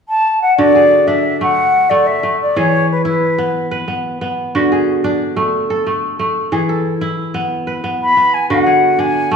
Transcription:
0.09 0.39 A5 loud
0.42 0.57 F#5 medium
0.57 2.61 D3 medium
0.57 2.05 F#4 medium
0.57 1.09 D5 medium
0.75 1.47 G#4 medium
1.07 2.75 D4 medium
1.07 1.40 E5 medium
1.41 1.90 A3 medium
1.41 1.91 F#5 medium
1.90 2.23 A3 medium
1.90 2.08 D5 medium
2.06 2.40 E5 medium
2.23 2.63 A3 medium
2.41 2.59 D5 medium
2.56 4.59 E3 medium
2.56 3.93 G#4 medium
2.56 2.90 C#5 medium
2.91 3.05 B4 medium
3.05 4.62 E4 medium
3.05 3.68 B4 medium
3.38 3.87 B3 medium
3.71 4.94 B4 medium
3.88 4.21 B3 medium
4.21 6.08 B3 medium
4.55 6.57 D3 medium
4.55 6.01 F#4 medium
4.72 5.42 G#4 medium
5.04 6.72 D4 medium
5.36 5.86 A3 medium
5.70 6.58 A4 medium
5.87 6.19 A3 medium
6.19 6.58 A3 medium
6.52 8.54 E3 medium
6.52 7.89 G#4 medium
6.69 8.01 A4 medium
7.01 8.58 E4 medium
7.34 7.83 B3 medium
7.67 8.90 B4 medium
7.84 8.16 B3 medium
8.02 8.35 B5 loud
8.17 9.36 B3 medium
8.34 8.50 G#5 medium
8.50 9.36 D3 medium
8.50 9.36 F#4 medium
8.50 9.01 F#5 medium
8.66 9.36 G#4 medium
8.99 9.36 D4 medium
8.99 9.33 G#5 medium
9.31 9.36 A3 medium
9.31 9.36 A5 medium

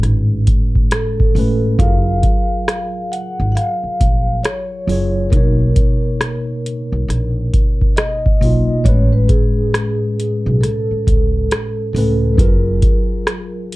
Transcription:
0.00 0.44 G#1 medium
0.00 1.35 A2 medium
0.00 1.81 G#3 medium
0.00 1.38 C#4 medium
0.00 1.82 G#4 medium
0.00 cross-stick soft
0.00 closed hi-hat medium
0.47 kick medium
0.47 closed hi-hat medium
0.76 kick medium
0.91 1.83 A4 medium
0.91 cross-stick loud
0.91 closed hi-hat medium
1.20 kick medium
1.35 1.62 A1 medium
1.35 1.70 A2 medium
1.35 1.71 A3 medium
1.35 1.72 C#4 medium
1.35 open hi-hat soft
1.39 1.73 B4 medium
1.78 2.21 F#1 loud
1.78 3.08 F#3 medium
1.78 3.09 F4 medium
1.78 3.10 G#4 medium
1.78 3.15 F5 loud
1.78 kick loud
1.78 closed hi-hat medium
1.83 3.10 A#4 medium
2.23 kick medium
2.23 closed hi-hat medium
2.68 cross-stick loud
2.68 closed hi-hat medium
3.12 3.51 F#5 loud
3.12 closed hi-hat medium
3.40 3.55 G#1 medium
3.52 4.40 F5 loud
3.52 3.56 F#5 medium
3.57 cross-stick soft
3.57 closed hi-hat medium
3.84 muted upright bass stroke soft
4.01 4.42 A#1 medium
4.01 kick medium
4.01 closed hi-hat medium
4.43 5.35 C#5 medium
4.43 cross-stick loud
4.43 closed hi-hat medium
4.87 5.29 F#1 medium
4.87 5.23 F#3 medium
4.87 5.24 F4 medium
4.87 5.25 G#4 medium
4.87 open hi-hat soft
4.92 5.25 C#5 medium
5.30 5.74 B1 loud
5.30 6.61 B2 medium
5.30 6.62 A#3 medium
5.30 8.04 A#4 medium
5.30 kick loud
5.30 closed hi-hat medium
5.35 6.63 D#4 medium
5.35 6.64 C#5 medium
5.76 kick medium
5.76 closed hi-hat medium
6.21 cross-stick loud
6.21 closed hi-hat medium
6.66 closed hi-hat medium
6.92 7.07 B1 medium
7.08 7.50 A#1 medium
7.08 cross-stick soft
7.08 closed hi-hat medium
7.54 kick medium
7.54 closed hi-hat medium
7.82 kick medium
7.96 8.88 D#5 loud
7.96 cross-stick loud
7.96 closed hi-hat medium
8.26 kick medium
8.41 8.68 B1 medium
8.41 8.76 B2 medium
8.41 8.77 A#3 medium
8.41 8.78 D#4 medium
8.41 open hi-hat soft
8.45 8.79 F4 medium
8.84 9.27 A1 loud
8.84 10.14 A2 medium
8.84 10.15 G#3 medium
8.84 8.95 B3 soft
8.84 9.11 C#5 medium
8.84 kick loud
8.84 closed hi-hat medium
8.89 10.16 B4 medium
8.94 10.19 C#4 medium
9.13 9.20 B4 medium
9.28 10.65 G#4 medium
9.28 kick loud
9.28 closed hi-hat medium
9.74 cross-stick loud
9.74 closed hi-hat medium
10.20 closed hi-hat medium
10.46 10.61 B1 medium
10.61 11.90 A4 medium
10.61 cross-stick soft
10.61 closed hi-hat medium
10.91 muted upright bass stroke soft
11.07 11.48 C#2 medium
11.07 kick medium
11.07 closed hi-hat medium
11.51 cross-stick loud
11.51 closed hi-hat medium
11.93 12.36 C#2 medium
11.93 12.29 A2 medium
11.93 12.30 A3 medium
11.93 12.31 C#4 medium
11.93 12.34 A4 medium
11.93 open hi-hat soft
11.98 12.31 B4 medium
12.34 13.66 F#3 medium
12.34 13.67 F4 medium
12.34 13.75 A#4 medium
12.34 12.39 B4 medium
12.38 12.80 F#1 medium
12.38 13.68 G#4 medium
12.38 13.68 A#4 medium
12.38 kick loud
12.38 closed hi-hat medium
12.82 kick loud
12.82 closed hi-hat medium
13.27 cross-stick loud
13.27 closed hi-hat medium

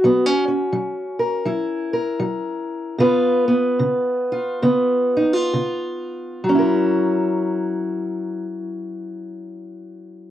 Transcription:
0.00 0.70 F#3 medium
0.00 1.46 F#4 medium
0.04 0.26 B3 medium
0.26 0.47 C#4 soft
0.48 3.00 C#4 soft
0.73 1.42 F#3 medium
1.19 1.92 A#4 soft
1.46 2.16 F#3 medium
1.46 2.96 E4 medium
1.93 2.96 A#4 medium
2.20 2.93 F#3 medium
2.99 3.73 C#3 medium
2.99 3.47 B3 medium
2.99 4.31 F4 medium
2.99 6.42 B4 medium
3.48 4.61 B3 medium
3.79 4.57 C#3 medium
4.32 5.16 F4 medium
4.62 5.45 C#3 medium
4.62 6.46 B3 medium
5.17 5.33 D#4 medium
5.33 6.46 F4 soft
5.53 6.40 C#3 medium
6.44 10.30 F#3 medium
6.49 10.30 C#4 medium
6.55 10.30 E4 medium
6.55 10.30 A#4 medium

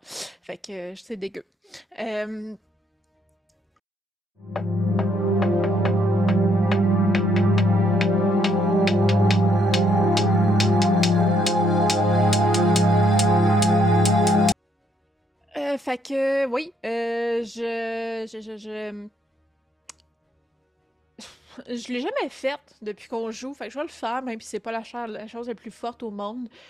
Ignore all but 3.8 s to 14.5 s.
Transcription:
4.34 14.52 G#2 medium
4.34 14.52 F3 medium
4.34 11.21 G3 medium
4.34 14.52 G5 medium
4.40 14.52 F5 medium
4.56 14.52 G#5 medium
4.56 closed hi-hat medium
4.99 closed hi-hat medium
5.42 closed hi-hat medium
5.64 closed hi-hat soft
5.85 closed hi-hat medium
6.28 closed hi-hat medium
6.72 closed hi-hat medium
7.15 closed hi-hat medium
7.36 closed hi-hat soft
7.58 closed hi-hat medium
8.01 closed hi-hat medium
8.44 closed hi-hat medium
8.87 closed hi-hat medium
9.09 closed hi-hat soft
9.31 closed hi-hat medium
9.74 closed hi-hat medium
10.17 closed hi-hat medium
10.60 closed hi-hat medium
10.82 closed hi-hat soft
11.03 closed hi-hat medium
11.25 14.52 G#3 medium
11.46 closed hi-hat medium
11.90 closed hi-hat medium
12.33 closed hi-hat medium
12.54 closed hi-hat soft
12.76 closed hi-hat medium
13.19 closed hi-hat medium
13.62 closed hi-hat medium
14.05 closed hi-hat medium
14.27 closed hi-hat soft
14.49 closed hi-hat medium

